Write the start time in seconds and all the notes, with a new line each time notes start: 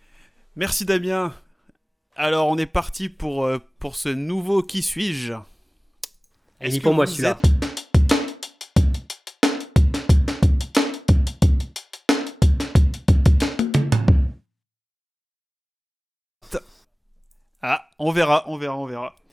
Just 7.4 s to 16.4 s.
7.44 kick, closed hi-hat
7.62 snare, closed hi-hat
7.77 closed hi-hat
7.95 kick, closed hi-hat
8.09 snare, closed hi-hat
8.28 closed hi-hat
8.43 closed hi-hat
8.61 closed hi-hat
8.76 kick, closed hi-hat
8.94 closed hi-hat
9.10 closed hi-hat
9.27 closed hi-hat
9.43 snare, closed hi-hat
9.60 closed hi-hat
9.76 kick, closed hi-hat
9.94 snare, closed hi-hat
10.09 kick, closed hi-hat
10.28 snare, closed hi-hat
10.43 kick, closed hi-hat
10.61 closed hi-hat
10.75 snare, closed hi-hat
10.94 closed hi-hat
11.08 kick, closed hi-hat
11.27 closed hi-hat
11.42 kick, closed hi-hat
11.60 closed hi-hat
11.76 closed hi-hat
11.93 closed hi-hat
12.09 snare, closed hi-hat
12.27 closed hi-hat
12.42 kick, closed hi-hat
12.60 snare, closed hi-hat
12.75 kick, closed hi-hat
12.94 closed hi-hat
13.08 kick, closed hi-hat
13.26 kick, closed hi-hat
13.40 snare, closed hi-hat
13.59 closed hi-hat, high tom
13.74 closed hi-hat, mid tom
13.92 closed hi-hat, floor tom
14.08 kick